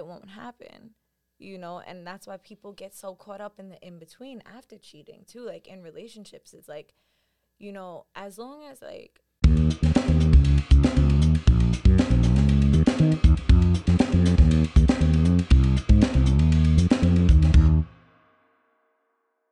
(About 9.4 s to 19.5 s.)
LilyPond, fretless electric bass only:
\new Staff \with { instrumentName = "Fretless electric bass" } { \clef bass \time 4/4 \key ees \dorian \tempo 4 = 118 ees,8 r16 ees,16 r16 ees,8 des,8 r16 des,16 r16 des,8 ees,16 r16 | bes,,8 r16 ges,16 r16 bes,,8 des,8. ees,16 r16 ees16 r16 ees,16 r16 | f,8 r16 f,16 r16 f,8 ees,8 r16 ees,16 r16 ees,8 f,16 r16 | c,8 r16 aes,16 r16 c,8 ees,8. f,16 r16 f,8 ees,8 |
ees,8 r2. r8 | }